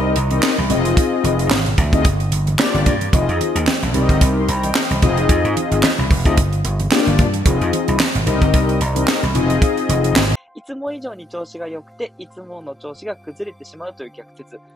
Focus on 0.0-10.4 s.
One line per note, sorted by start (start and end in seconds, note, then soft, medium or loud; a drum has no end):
0.00 0.11 C2 loud
0.00 0.16 C4 loud
0.00 0.16 D#4 medium
0.00 0.16 G4 medium
0.00 0.16 A#4 medium
0.00 0.19 D#5 loud
0.16 0.38 C2 loud
0.16 closed hi-hat medium
0.16 muted conga soft
0.30 0.56 C4 medium
0.30 0.56 D#4 medium
0.30 0.56 G4 medium
0.30 0.57 A#4 medium
0.30 0.57 D#5 loud
0.30 closed hi-hat soft
0.30 high conga medium
0.43 snare loud
0.43 clap loud
0.43 muted conga soft
0.58 0.71 C2 loud
0.58 high conga medium
0.69 0.92 F1 medium
0.69 1.57 C4 loud
0.69 1.57 D#4 medium
0.69 1.57 F4 medium
0.69 1.57 G#4 medium
0.69 1.57 D#5 loud
0.69 closed hi-hat medium
0.69 muted conga soft
0.69 low conga medium
0.85 closed hi-hat medium
0.85 high conga medium
0.97 kick loud
0.97 closed hi-hat loud
0.97 muted conga soft
1.24 1.46 F1 loud
1.24 closed hi-hat medium
1.24 high conga medium
1.39 closed hi-hat medium
1.50 1.73 G#1 medium
1.50 snare loud
1.50 clap medium
1.50 muted conga soft
1.50 high conga loud
1.66 closed hi-hat soft
1.66 low conga medium
1.78 2.06 D2 loud
1.78 kick medium
1.78 closed hi-hat medium
1.78 muted conga soft
1.78 high conga medium
1.78 low conga medium
1.93 2.05 C4 loud
1.93 2.05 D#4 medium
1.93 2.05 F4 medium
1.93 2.05 G#4 medium
1.93 2.05 D#5 loud
1.93 kick medium
1.93 closed hi-hat soft
2.05 2.27 G1 loud
2.05 kick loud
2.05 closed hi-hat loud
2.20 closed hi-hat soft
2.32 2.54 G1 loud
2.32 closed hi-hat medium
2.32 muted conga soft
2.47 closed hi-hat soft
2.47 high conga medium
2.59 2.94 A#3 medium
2.59 2.94 D4 medium
2.59 2.94 F4 medium
2.59 2.94 G4 medium
2.59 2.94 D5 loud
2.59 snare loud
2.59 clap loud
2.59 muted conga soft
2.74 2.84 G1 loud
2.74 closed hi-hat soft
2.74 high conga medium
2.86 3.08 G2 loud
2.86 kick medium
2.86 closed hi-hat medium
2.86 muted conga soft
2.86 low conga medium
3.01 closed hi-hat medium
3.01 high conga medium
3.13 3.25 F1 loud
3.13 3.64 C4 medium
3.13 3.65 D#4 medium
3.13 3.65 F4 medium
3.13 3.65 G#4 medium
3.13 3.65 D#5 medium
3.13 kick loud
3.13 closed hi-hat medium
3.29 3.38 F2 medium
3.29 closed hi-hat soft
3.41 closed hi-hat medium
3.41 muted conga soft
3.41 high conga medium
3.55 3.65 D#2 loud
3.55 closed hi-hat medium
3.67 snare loud
3.67 clap medium
3.67 muted conga soft
3.67 high conga loud
3.83 3.92 A#1 medium
3.83 closed hi-hat soft
3.83 low conga medium
3.94 4.07 C2 loud
3.94 4.48 C4 medium
3.94 4.48 D#4 medium
3.94 4.48 G4 medium
3.94 4.48 A#4 medium
3.94 4.02 D5 medium
3.94 closed hi-hat medium
3.94 high conga medium
3.94 low conga medium
4.01 4.25 D#5 loud
4.09 4.19 G1 medium
4.09 kick loud
4.09 closed hi-hat soft
4.21 4.43 C2 loud
4.21 kick loud
4.21 closed hi-hat loud
4.21 muted conga soft
4.36 4.48 C6 medium
4.48 4.70 C2 loud
4.48 4.62 G5 medium
4.48 4.63 A#5 medium
4.48 closed hi-hat medium
4.63 4.89 D#5 medium
4.63 4.89 G5 medium
4.63 closed hi-hat soft
4.63 high conga medium
4.75 snare loud
4.75 clap loud
4.90 5.00 C2 medium
4.90 5.16 C5 medium
4.90 5.01 D#5 medium
4.90 closed hi-hat soft
4.90 high conga medium
5.02 5.24 F1 loud
5.02 5.89 C4 loud
5.02 5.89 D#4 medium
5.02 5.90 F4 medium
5.02 5.90 G#4 medium
5.02 5.90 D#5 loud
5.02 kick loud
5.02 closed hi-hat medium
5.02 low conga medium
5.17 closed hi-hat soft
5.17 high conga medium
5.29 5.42 F2 loud
5.29 kick loud
5.29 closed hi-hat loud
5.44 5.54 G#2 medium
5.44 closed hi-hat soft
5.57 closed hi-hat medium
5.57 muted conga soft
5.57 high conga medium
5.71 5.81 G#1 medium
5.71 closed hi-hat medium
5.83 snare loud
5.83 clap loud
5.83 muted conga soft
5.83 high conga medium
5.99 6.08 C2 medium
5.99 low conga medium
6.10 6.23 F1 loud
6.10 kick loud
6.10 open hi-hat medium
6.10 high conga medium
6.10 low conga medium
6.25 6.39 D2 medium
6.25 6.37 C4 loud
6.25 6.37 D#4 medium
6.25 6.38 F4 medium
6.25 6.38 G#4 medium
6.25 6.38 D#5 loud
6.25 kick medium
6.25 closed hi-hat soft
6.37 6.59 G1 loud
6.37 kick loud
6.37 closed hi-hat loud
6.53 closed hi-hat soft
6.64 6.86 G1 loud
6.64 closed hi-hat medium
6.64 muted conga soft
6.80 closed hi-hat soft
6.80 high conga medium
6.91 7.26 A#3 loud
6.91 7.26 D4 medium
6.91 7.26 F4 medium
6.91 7.27 G4 medium
6.91 7.27 D5 loud
6.91 snare loud
6.91 clap medium
7.07 7.20 G1 loud
7.07 closed hi-hat soft
7.07 high conga medium
7.19 7.41 G2 loud
7.19 kick medium
7.19 closed hi-hat medium
7.19 low conga medium
7.34 closed hi-hat medium
7.34 high conga medium
7.45 7.58 F1 loud
7.45 7.97 C4 medium
7.45 7.97 D#4 medium
7.45 7.97 F4 medium
7.45 7.97 G#4 medium
7.45 7.97 D#5 medium
7.45 kick loud
7.45 closed hi-hat loud
7.61 7.71 F2 loud
7.61 closed hi-hat soft
7.73 closed hi-hat medium
7.73 muted conga soft
7.73 high conga medium
7.88 7.98 C2 medium
7.88 closed hi-hat medium
7.99 snare loud
7.99 clap loud
7.99 muted conga soft
7.99 high conga loud
8.15 8.25 G#1 medium
8.15 closed hi-hat soft
8.15 low conga medium
8.26 8.39 C2 loud
8.26 8.80 C4 medium
8.26 8.81 D#4 medium
8.26 8.81 G4 medium
8.26 8.81 A#4 medium
8.26 8.81 D#5 loud
8.26 closed hi-hat medium
8.26 muted conga soft
8.26 high conga medium
8.26 low conga medium
8.42 8.51 G1 medium
8.42 kick loud
8.42 closed hi-hat soft
8.54 8.76 C2 loud
8.54 kick loud
8.54 closed hi-hat medium
8.69 closed hi-hat soft
8.81 9.03 C2 loud
8.81 closed hi-hat medium
8.95 9.21 C4 medium
8.95 9.21 D#4 medium
8.95 9.21 G4 medium
8.95 9.21 A#4 medium
8.95 9.21 D#5 medium
8.95 closed hi-hat medium
8.95 high conga medium
9.08 snare loud
9.08 clap loud
9.08 muted conga soft
9.23 9.36 C2 medium
9.23 closed hi-hat soft
9.23 high conga medium
9.34 9.57 F1 loud
9.34 10.22 C4 medium
9.34 10.22 D#4 medium
9.34 10.22 F4 medium
9.34 10.22 G#4 medium
9.34 10.22 D#5 loud
9.34 closed hi-hat medium
9.34 muted conga soft
9.34 low conga medium
9.50 closed hi-hat medium
9.50 high conga medium
9.62 kick loud
9.62 closed hi-hat medium
9.62 muted conga soft
9.77 closed hi-hat soft
9.89 10.11 F1 loud
9.89 closed hi-hat medium
9.89 high conga medium
10.04 closed hi-hat medium
10.15 10.36 G#1 medium
10.15 snare loud
10.15 clap medium
10.15 high conga medium
10.31 low conga medium